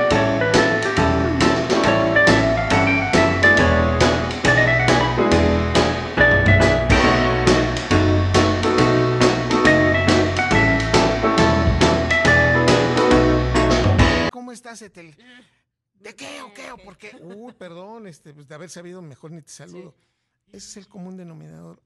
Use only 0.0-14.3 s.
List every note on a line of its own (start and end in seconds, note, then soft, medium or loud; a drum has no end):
0.00 0.12 D5 medium
0.10 0.80 A1 medium
0.10 0.34 E3 medium
0.10 0.34 G3 medium
0.10 0.35 C#4 medium
0.10 0.35 E4 medium
0.10 0.35 A4 medium
0.10 kick soft
0.10 ride medium
0.15 0.41 C#5 medium
0.41 0.55 B4 loud
0.54 0.67 E3 medium
0.54 0.67 G3 medium
0.54 0.67 C#4 medium
0.54 0.67 E4 medium
0.54 0.67 A4 medium
0.54 kick soft
0.54 snare medium
0.54 hi-hat pedal soft
0.54 ride medium
0.58 0.85 A4 medium
0.82 1.38 G4 medium
0.82 ride soft
0.96 1.67 E1 medium
0.96 1.21 E3 medium
0.96 1.21 G3 medium
0.96 1.21 C#4 medium
0.96 1.21 E4 medium
0.96 1.21 A4 medium
0.96 kick soft
0.96 ride medium
1.40 1.53 E3 medium
1.40 1.54 G3 medium
1.40 1.54 C#4 medium
1.40 1.54 E4 medium
1.40 1.54 A4 medium
1.40 kick soft
1.40 snare medium
1.40 hi-hat pedal medium
1.40 ride medium
1.55 snare soft
1.69 2.25 G3 medium
1.69 2.25 A3 medium
1.69 2.26 C#4 medium
1.69 2.26 E4 medium
1.69 2.26 G4 medium
1.69 snare soft
1.69 ride soft
1.83 2.19 A1 medium
1.83 2.08 E3 medium
1.83 2.08 G3 medium
1.83 2.08 C#4 medium
1.83 2.08 E4 medium
1.83 2.08 A4 medium
1.83 kick soft
1.83 ride medium
1.88 2.15 C#5 medium
2.16 2.29 D5 loud
2.27 2.64 A1 medium
2.27 2.40 E3 medium
2.27 2.40 G3 medium
2.27 2.40 C#4 medium
2.27 2.40 E4 medium
2.27 2.40 A4 medium
2.27 kick soft
2.27 snare medium
2.27 hi-hat pedal medium
2.27 ride medium
2.32 2.57 E5 medium
2.57 2.71 F5 medium
2.70 3.08 G1 medium
2.70 2.94 E3 medium
2.70 2.94 G3 medium
2.70 2.94 C#4 medium
2.70 2.95 E4 medium
2.70 2.95 A4 medium
2.70 2.86 F#5 medium
2.70 kick soft
2.70 ride medium
2.87 3.00 G5 medium
3.02 3.15 F#5 medium
3.13 3.51 F#1 medium
3.13 3.26 E3 medium
3.13 3.27 G3 medium
3.13 3.27 C#4 medium
3.13 3.27 E4 medium
3.13 3.27 A4 medium
3.13 kick soft
3.13 snare medium
3.13 hi-hat pedal medium
3.13 ride medium
3.18 3.43 E5 medium
3.42 3.98 G#3 medium
3.42 3.98 B3 medium
3.42 3.98 D4 medium
3.42 3.98 E4 medium
3.42 3.99 G#4 medium
3.42 3.57 D5 medium
3.42 ride soft
3.57 4.27 E1 medium
3.57 3.81 E3 medium
3.57 3.81 B3 medium
3.57 3.81 D4 medium
3.57 3.82 G#4 medium
3.57 4.00 C#5 medium
3.57 kick soft
3.57 ride medium
4.00 4.13 E3 medium
4.00 4.14 B3 medium
4.00 4.14 D4 medium
4.00 4.14 G#4 medium
4.00 kick soft
4.00 snare medium
4.00 hi-hat pedal medium
4.00 ride medium
4.31 ride soft
4.44 5.14 B1 medium
4.44 4.67 E3 medium
4.44 4.68 B3 medium
4.44 4.68 D4 medium
4.44 4.68 G#4 medium
4.44 4.57 D5 medium
4.44 kick soft
4.44 ride medium
4.58 4.67 D#5 medium
4.67 4.77 E5 medium
4.80 4.87 F#5 medium
4.88 5.00 E3 medium
4.88 5.00 B3 medium
4.88 5.00 D4 medium
4.88 5.01 G#4 medium
4.88 5.00 G#5 medium
4.88 kick soft
4.88 snare medium
4.88 hi-hat pedal medium
4.88 ride medium
5.01 5.10 B5 medium
5.17 5.72 G#3 medium
5.17 5.72 B3 medium
5.17 5.72 D4 medium
5.17 5.72 E4 medium
5.17 5.73 G#4 medium
5.31 6.01 E1 medium
5.31 5.55 E3 medium
5.31 5.55 B3 medium
5.31 5.55 D4 medium
5.31 5.55 G#4 medium
5.31 kick soft
5.31 ride medium
5.74 5.87 E3 medium
5.74 5.87 B3 medium
5.74 5.87 D4 medium
5.74 5.88 G#4 medium
5.74 kick soft
5.74 snare medium
5.74 hi-hat pedal medium
5.74 ride medium
6.17 6.87 B1 medium
6.17 6.41 E3 medium
6.17 6.41 B3 medium
6.17 6.41 D4 medium
6.17 6.41 G#4 medium
6.17 6.48 D5 medium
6.31 floor tom medium
6.46 6.88 E5 medium
6.46 floor tom medium
6.60 6.73 E3 medium
6.60 6.73 B3 medium
6.60 6.73 D4 medium
6.60 6.73 G#4 medium
6.60 snare soft
6.60 hi-hat pedal medium
6.90 7.45 A3 medium
6.90 7.45 B3 medium
6.90 7.45 D#4 medium
6.90 7.46 F#4 medium
6.90 7.46 A4 medium
6.90 7.08 G5 loud
6.90 kick medium
6.90 crash medium
7.03 7.73 B1 medium
7.03 7.27 B2 medium
7.03 7.27 F#3 medium
7.03 7.28 A3 medium
7.03 7.28 D#4 medium
7.03 7.28 F#4 medium
7.03 kick soft
7.08 7.50 F#5 medium
7.46 7.59 B2 medium
7.46 7.60 F#3 medium
7.46 7.60 A3 medium
7.46 7.60 D#4 medium
7.46 7.60 F#4 medium
7.46 kick soft
7.46 snare medium
7.46 hi-hat pedal medium
7.46 ride medium
7.76 ride medium
7.90 8.60 F#1 medium
7.90 8.14 B2 medium
7.90 8.14 F#3 medium
7.90 8.15 A3 medium
7.90 8.15 D#4 medium
7.90 8.15 F#4 medium
7.90 kick soft
7.90 ride medium
8.34 8.47 B2 medium
8.34 8.47 F#3 medium
8.34 8.47 A3 medium
8.34 8.47 D#4 medium
8.34 8.47 F#4 medium
8.34 kick soft
8.34 snare medium
8.34 hi-hat pedal medium
8.34 ride medium
8.63 9.18 A3 medium
8.63 9.19 B3 medium
8.63 9.18 D#4 medium
8.63 9.19 F#4 medium
8.63 9.19 A4 medium
8.63 ride soft
8.78 9.47 B1 medium
8.78 9.01 B2 medium
8.78 9.01 F#3 medium
8.78 9.01 A3 medium
8.78 9.02 D#4 medium
8.78 9.02 F#4 medium
8.78 kick soft
8.78 ride medium
9.20 9.33 B2 medium
9.20 9.33 F#3 medium
9.20 9.34 A3 medium
9.20 9.34 D#4 medium
9.20 9.34 F#4 medium
9.20 kick soft
9.20 snare medium
9.20 hi-hat pedal medium
9.20 ride medium
9.49 9.63 A3 medium
9.49 9.63 B3 medium
9.49 9.63 D#4 medium
9.49 9.63 F#4 medium
9.49 9.64 A4 medium
9.49 ride soft
9.64 10.34 F#1 medium
9.64 9.88 B2 medium
9.64 9.88 F#3 medium
9.64 9.88 A3 medium
9.64 9.88 D#4 medium
9.64 9.88 F#4 medium
9.64 9.94 D#5 medium
9.64 kick soft
9.64 ride medium
9.94 10.35 E5 medium
10.07 10.20 B2 medium
10.07 10.20 F#3 medium
10.07 10.20 A3 medium
10.07 10.20 D#4 medium
10.07 10.20 F#4 medium
10.07 kick soft
10.07 snare medium
10.07 hi-hat pedal soft
10.07 ride medium
10.36 10.52 F#5 loud
10.36 ride soft
10.51 11.21 A1 medium
10.51 10.74 E3 medium
10.51 10.74 G3 medium
10.51 10.75 C#4 medium
10.51 10.75 E4 medium
10.51 10.75 A4 medium
10.51 kick soft
10.51 ride medium
10.55 10.96 E5 medium
10.80 ride soft
10.93 11.06 E3 medium
10.93 11.07 G3 medium
10.93 11.07 C#4 medium
10.93 11.07 E4 medium
10.93 11.07 A4 loud
10.93 kick soft
10.93 snare medium
10.93 hi-hat pedal medium
10.93 ride medium
11.23 11.36 A3 medium
11.23 11.36 C#4 medium
11.23 11.36 E4 medium
11.23 11.37 G4 medium
11.23 11.37 A4 medium
11.37 12.07 E1 medium
11.37 11.61 E3 medium
11.37 11.61 G3 medium
11.37 11.62 C#4 medium
11.37 11.61 E4 medium
11.37 11.62 A4 medium
11.37 kick soft
11.37 snare soft
11.37 ride medium
11.67 kick medium
11.81 11.93 E3 medium
11.81 11.94 G3 medium
11.81 11.94 C#4 medium
11.81 11.94 E4 medium
11.81 11.94 A4 medium
11.81 kick soft
11.81 snare medium
11.81 hi-hat pedal medium
11.81 ride medium
12.10 12.25 E5 medium
12.10 ride soft
12.25 12.94 E1 medium
12.25 12.48 E3 medium
12.25 12.48 B3 medium
12.25 12.48 D4 medium
12.25 12.48 G#4 medium
12.25 12.99 D5 medium
12.25 kick soft
12.25 ride medium
12.54 12.94 B3 medium
12.54 12.95 D4 medium
12.54 12.95 E4 medium
12.54 12.95 G#4 medium
12.54 12.95 B4 medium
12.68 12.80 E3 medium
12.68 12.81 B3 medium
12.68 12.81 D4 medium
12.68 12.81 G#4 medium
12.68 kick soft
12.68 snare medium
12.68 hi-hat pedal medium
12.68 ride medium
12.96 13.10 B3 medium
12.96 13.10 D#4 medium
12.96 13.10 F#4 medium
12.96 13.10 A4 medium
12.96 13.10 B4 loud
12.96 ride medium
13.10 13.81 B1 loud
13.10 13.34 B2 medium
13.10 13.34 F#3 medium
13.10 13.35 A3 medium
13.10 13.35 D#4 medium
13.10 13.35 F#4 medium
13.10 kick soft
13.10 ride medium
13.55 13.67 B2 medium
13.55 13.67 F#3 medium
13.55 13.68 A3 medium
13.55 13.68 D#4 medium
13.55 13.68 F#4 medium
13.55 hi-hat pedal medium
13.70 snare medium
13.84 floor tom medium
13.99 14.29 E2 medium
13.99 14.22 E3 medium
13.99 14.29 B3 medium
13.99 14.22 B3 medium
13.99 14.22 D4 medium
13.99 14.29 D4 medium
13.99 14.29 E4 medium
13.99 14.22 G#4 medium
13.99 14.29 G#4 medium
13.99 14.29 B4 medium
13.99 kick medium
13.99 crash medium